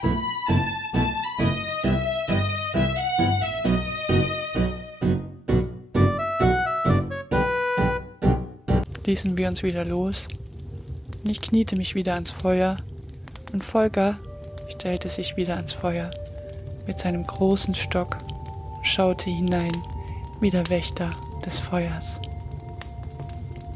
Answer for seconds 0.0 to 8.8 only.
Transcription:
0.03 0.22 B1 medium
0.03 0.12 B2 medium
0.03 0.12 E3 medium
0.03 0.12 A3 medium
0.03 0.12 B3 medium
0.03 0.12 E4 medium
0.03 0.45 B5 loud
0.48 0.68 F#1 loud
0.48 0.57 B2 medium
0.48 0.57 E3 medium
0.48 0.58 A3 medium
0.48 0.58 B3 medium
0.48 0.58 E4 medium
0.48 0.94 A5 loud
0.94 1.13 B1 medium
0.94 1.03 B2 medium
0.94 1.03 E3 medium
0.94 1.03 A3 medium
0.94 1.03 B3 medium
0.94 1.03 E4 medium
0.94 1.23 A5 loud
1.24 1.39 B5 medium
1.38 1.58 F#1 loud
1.38 1.47 B2 medium
1.38 1.48 E3 medium
1.38 1.48 A3 medium
1.38 1.48 B3 medium
1.38 1.48 E4 loud
1.38 1.84 D#5 loud
1.83 2.03 C2 medium
1.83 1.93 C3 medium
1.83 1.92 E3 medium
1.83 1.93 G3 medium
1.83 1.93 B3 medium
1.83 1.93 E4 medium
1.83 2.30 E5 loud
2.28 2.48 G1 loud
2.28 2.37 C3 medium
2.28 2.37 E3 medium
2.28 2.38 G3 medium
2.28 2.38 B3 loud
2.28 2.38 E4 medium
2.28 2.75 D#5 loud
2.74 2.94 C2 medium
2.74 2.83 C3 medium
2.74 2.83 E3 medium
2.74 2.83 G3 medium
2.74 2.83 B3 medium
2.74 2.83 E4 loud
2.74 2.96 E5 loud
2.97 3.42 F#5 loud
3.18 3.38 G1 loud
3.18 3.28 C3 medium
3.18 3.28 E3 medium
3.18 3.28 G3 medium
3.18 3.28 B3 medium
3.18 3.28 E4 loud
3.42 3.63 A1 medium
3.42 3.65 E5 loud
3.64 3.83 B1 medium
3.64 3.73 B2 medium
3.64 3.74 F#3 medium
3.64 3.73 B3 medium
3.64 3.74 D#4 loud
3.64 3.74 F#4 loud
3.64 5.04 D#5 loud
4.09 4.29 F#1 loud
4.09 4.18 B2 medium
4.09 4.18 F#3 medium
4.09 4.18 B3 medium
4.09 4.18 D#4 loud
4.09 4.19 F#4 medium
4.55 4.75 B1 loud
4.55 4.65 B2 medium
4.55 4.65 F#3 medium
4.55 4.65 B3 medium
4.55 4.65 D#4 medium
4.55 4.65 F#4 medium
5.01 5.23 F#1 loud
5.01 5.11 B2 medium
5.01 5.12 F#3 medium
5.01 5.12 B3 medium
5.01 5.12 D#4 medium
5.01 5.12 F#4 loud
5.48 5.69 B1 loud
5.48 5.58 B2 medium
5.48 5.58 D3 medium
5.48 5.58 B3 loud
5.48 5.58 D4 loud
5.48 5.58 F#4 medium
5.94 6.15 F#1 loud
5.94 6.04 B2 medium
5.94 6.04 D3 medium
5.94 6.04 B3 medium
5.94 6.04 D4 loud
5.94 6.04 F#4 loud
5.94 6.17 D5 loud
6.19 6.42 E5 loud
6.39 6.60 B1 loud
6.39 6.49 B2 medium
6.39 6.50 D3 medium
6.39 6.50 B3 medium
6.39 6.50 D4 medium
6.39 6.50 F#4 loud
6.39 6.65 F#5 loud
6.66 6.89 E5 loud
6.84 7.06 F#1 loud
6.84 6.95 B2 medium
6.84 6.95 D3 medium
6.84 6.95 B3 medium
6.84 6.95 D4 loud
6.84 6.95 F#4 loud
6.89 6.99 D5 loud
7.11 7.21 C#5 medium
7.31 7.51 B1 medium
7.31 7.41 B2 medium
7.31 7.41 D3 loud
7.31 7.41 G3 medium
7.31 7.41 B3 loud
7.31 7.41 G4 loud
7.31 7.97 B4 loud
7.77 7.97 B1 loud
7.77 7.86 B2 loud
7.77 7.87 D3 medium
7.77 7.87 G3 medium
7.77 7.87 B3 loud
7.77 7.87 G4 medium
8.22 8.42 B1 loud
8.22 8.31 B2 medium
8.22 8.31 D3 loud
8.22 8.31 G3 medium
8.22 8.31 B3 medium
8.22 8.32 G4 medium
8.68 8.84 B1 loud
8.68 8.77 B2 loud
8.68 8.77 D3 loud
8.68 8.77 G3 loud
8.68 8.77 B3 loud
8.68 8.77 G4 loud

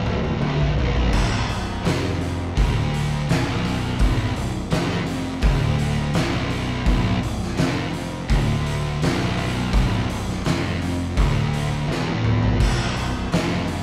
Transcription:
0.00 0.37 B0 medium
0.00 0.39 B1 loud
0.00 0.37 B4 medium
0.06 mid tom medium
0.24 mid tom medium
0.40 0.74 D1 loud
0.40 0.75 D2 loud
0.40 mid tom medium
0.60 floor tom medium
0.76 1.09 B0 medium
0.76 1.09 B1 loud
0.76 floor tom loud
0.96 floor tom loud
1.10 1.46 B0 medium
1.10 1.46 B1 loud
1.10 kick loud
1.10 crash loud
1.48 1.82 B0 medium
1.48 1.76 B1 medium
1.48 open hi-hat medium
1.83 2.52 F1 loud
1.83 2.54 F2 loud
1.83 snare loud
1.83 open hi-hat medium
2.21 open hi-hat medium
2.56 3.24 D1 medium
2.56 3.26 D2 loud
2.56 kick loud
2.56 open hi-hat medium
2.94 open hi-hat medium
3.29 3.96 B0 loud
3.29 3.97 B1 loud
3.29 snare loud
3.29 open hi-hat medium
3.65 open hi-hat medium
3.99 4.33 B0 medium
3.99 4.34 B1 medium
3.99 kick loud
3.99 open hi-hat medium
4.35 4.69 B0 medium
4.35 4.64 B1 medium
4.35 open hi-hat medium
4.70 5.39 F1 loud
4.70 5.42 F2 loud
4.70 snare loud
4.70 open hi-hat medium
4.90 snare soft
5.07 open hi-hat medium
5.42 6.11 D1 loud
5.42 6.13 D2 loud
5.42 kick loud
5.42 open hi-hat medium
5.79 open hi-hat medium
6.14 6.82 B0 loud
6.14 6.85 B1 loud
6.14 snare loud
6.14 open hi-hat medium
6.50 open hi-hat medium
6.86 7.20 B0 medium
6.86 7.20 B1 medium
6.86 kick loud
6.86 open hi-hat medium
7.21 7.56 B0 medium
7.21 7.50 B1 medium
7.21 open hi-hat medium
7.43 snare soft
7.57 8.26 F1 loud
7.57 8.28 F2 loud
7.57 snare loud
7.57 open hi-hat medium
7.94 open hi-hat medium
8.29 8.97 D1 medium
8.29 9.00 D2 loud
8.29 kick loud
8.29 open hi-hat medium
8.66 open hi-hat medium
9.02 9.69 B0 loud
9.02 9.72 B1 loud
9.02 snare loud
9.02 open hi-hat loud
9.38 open hi-hat medium
9.73 10.07 B0 loud
9.73 10.08 B1 loud
9.73 kick loud
9.73 open hi-hat medium
10.09 10.42 B0 medium
10.09 10.38 B1 medium
10.09 open hi-hat medium
10.29 snare soft
10.45 11.13 F1 loud
10.45 11.16 F2 loud
10.45 snare loud
10.45 open hi-hat medium
10.82 open hi-hat medium
11.17 11.85 D1 medium
11.17 11.87 D2 loud
11.17 kick loud
11.17 open hi-hat medium
11.53 open hi-hat medium
11.87 12.56 E1 loud
11.87 12.59 E2 loud
11.87 snare medium
12.08 high tom medium
12.24 mid tom loud
12.43 floor tom loud
12.59 12.93 B0 medium
12.59 12.94 B1 loud
12.59 kick loud
12.59 crash loud
12.96 13.29 B0 medium
12.96 13.24 B1 medium
12.96 open hi-hat medium
13.31 13.83 F1 loud
13.31 13.83 F2 loud
13.31 snare loud
13.31 open hi-hat medium
13.68 open hi-hat medium

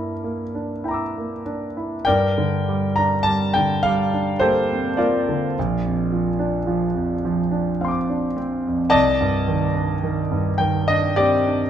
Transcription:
0.00 2.01 G2 soft
0.00 0.10 A#3 soft
0.00 0.55 D4 soft
0.00 0.84 E4 soft
0.00 1.43 A#4 medium
0.24 0.72 A#3 soft
0.55 1.02 D4 soft
0.84 1.32 E4 soft
0.84 2.02 G5 soft
0.88 2.04 A#5 soft
0.88 2.05 D6 soft
0.94 2.07 E6 soft
1.18 1.65 A#3 soft
1.46 1.94 D4 soft
1.77 2.06 E4 soft
2.05 5.54 G2 medium
2.05 2.91 A#4 medium
2.05 2.91 D5 medium
2.05 2.94 G5 medium
2.38 2.84 D3 soft
2.69 3.14 G3 soft
2.96 3.43 D4 soft
2.96 3.25 A#5 medium
3.23 3.72 G3 soft
3.23 3.53 A5 loud
3.54 4.01 D3 soft
3.54 3.83 G5 medium
3.83 4.31 G3 soft
3.83 4.41 F5 medium
4.13 4.60 D4 soft
4.39 4.88 A#3 soft
4.39 4.95 G4 medium
4.39 4.95 A4 medium
4.39 4.99 C5 medium
4.73 5.01 C4 soft
4.97 5.46 A#3 soft
4.97 8.33 F4 medium
4.97 8.33 A#4 soft
4.97 8.36 D5 medium
5.29 5.57 D3 soft
5.59 8.90 A#1 medium
5.85 6.29 F2 soft
6.12 6.57 F3 soft
6.39 6.84 D4 soft
6.67 7.12 F3 soft
6.94 7.40 F2 soft
7.25 7.70 F3 soft
7.51 7.98 D4 soft
7.81 8.26 C4 soft
7.81 8.89 F5 soft
7.81 8.91 C6 soft
7.88 7.90 D6 soft
7.88 8.94 D6 soft
8.09 8.37 D4 soft
8.37 8.82 C4 soft
8.67 8.94 F2 soft
8.90 11.70 C2 medium
8.90 10.55 D5 medium
8.90 10.55 D#5 medium
8.90 10.59 A5 loud
9.21 9.65 G2 soft
9.48 9.92 D#3 soft
9.75 10.21 D4 soft
10.03 10.49 D#3 soft
10.31 10.77 G2 soft
10.58 11.05 D#3 medium
10.58 10.87 G5 medium
10.88 11.34 D4 soft
10.88 11.16 D#5 medium
11.16 11.62 C4 soft
11.16 11.69 G4 medium
11.16 11.70 D5 medium
11.47 11.70 D4 soft

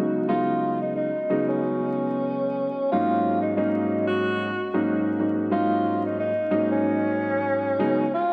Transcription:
0.00 0.27 C#3 medium
0.00 0.27 F#3 medium
0.00 0.27 G#3 medium
0.00 0.27 B3 medium
0.00 0.27 D#4 medium
0.28 1.06 C#3 medium
0.28 1.06 F#3 medium
0.28 1.07 G#3 medium
0.28 1.07 B3 medium
0.28 1.07 D#4 loud
0.28 0.79 F4 loud
0.81 0.94 D#4 medium
0.96 1.45 D#4 medium
1.30 2.65 C#3 loud
1.30 2.65 F#3 medium
1.30 2.65 G#3 medium
1.30 2.65 B3 medium
1.30 2.65 D#4 loud
1.48 2.88 C#4 medium
2.92 3.53 G#2 medium
2.92 3.53 F#3 medium
2.92 3.53 A#3 medium
2.92 3.53 C#4 medium
2.92 3.53 D#4 loud
2.92 3.41 F4 loud
3.42 3.54 D#4 medium
3.56 4.48 G#2 loud
3.56 4.48 F#3 medium
3.56 4.49 A#3 medium
3.56 4.49 C#4 medium
3.56 4.05 D#4 medium
3.56 4.49 D#4 loud
4.08 4.82 F#4 medium
4.74 5.16 G#2 medium
4.74 5.17 F#3 medium
4.74 5.17 A#3 medium
4.74 5.17 C#4 medium
4.74 5.17 D#4 loud
5.19 5.50 G#2 medium
5.19 5.50 F#3 medium
5.19 5.50 A#3 medium
5.19 5.50 C#4 medium
5.19 5.50 D#4 medium
5.51 6.29 G#2 medium
5.51 6.29 F#3 medium
5.51 6.29 A#3 medium
5.51 6.29 C#4 medium
5.51 6.29 D#4 loud
5.51 6.01 F4 loud
6.06 6.17 D#4 medium
6.20 6.68 D#4 medium
6.51 7.81 G#2 loud
6.51 7.78 F#3 medium
6.51 7.81 A#3 medium
6.51 7.81 C#4 medium
6.51 7.78 D#4 loud
6.72 8.10 C#4 medium
7.79 8.02 C#3 loud
7.79 8.02 F#3 medium
7.79 8.03 G#3 medium
7.79 8.03 B3 medium
7.79 8.03 D#4 loud
8.14 8.33 F4 loud

